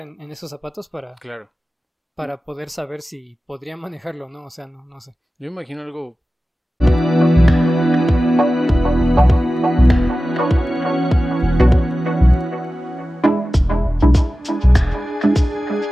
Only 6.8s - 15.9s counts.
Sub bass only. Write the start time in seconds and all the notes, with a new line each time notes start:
7.36 B1
8.69 E1
8.99 E1
9.17 B1
9.78 B1
9.90 E1
11.42 E1
11.60 B1
12.20 B1
13.54 E1
13.84 E1
14.02 B1
14.63 B1
14.75 E1